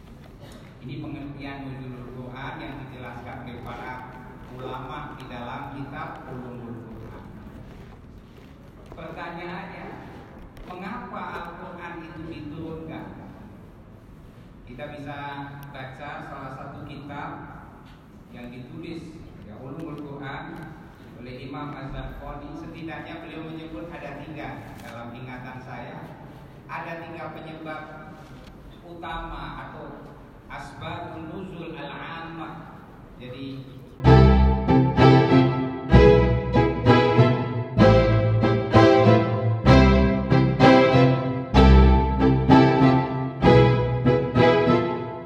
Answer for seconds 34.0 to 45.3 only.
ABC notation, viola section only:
X:1
M:3/4
L:1/8
Q:1/4=96
K:Am
V:1 name="Viola section"
E z E E e z | E z E E e z | E z E E e z | E z E E e z |
E z E E e z | E z E E e z |]